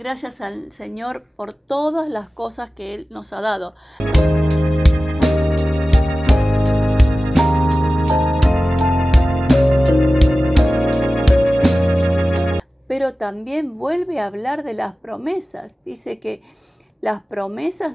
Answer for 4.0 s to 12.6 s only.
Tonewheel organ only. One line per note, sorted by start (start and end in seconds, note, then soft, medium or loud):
4.00 4.13 E3 medium
4.00 4.11 G#3 medium
4.00 4.13 A#3 medium
4.00 4.13 C#4 medium
4.00 4.13 G#4 medium
4.15 5.21 G#3 medium
4.15 5.21 C4 medium
4.15 5.21 D#4 medium
5.22 10.53 D#3 medium
5.22 6.28 A#3 medium
5.22 6.28 C#4 medium
5.22 8.40 A#4 medium
6.29 10.53 C3 medium
6.29 8.41 G#3 medium
8.43 10.55 F3 medium
8.43 10.55 A3 medium
8.43 10.55 F4 medium
10.58 12.60 F3 medium
10.58 12.60 G#3 medium
10.58 12.60 A#3 medium
10.58 12.60 C#4 medium
10.58 12.60 G#4 medium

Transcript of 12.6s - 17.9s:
Pero también vuelve a hablar de las promesas. Dice que las promesas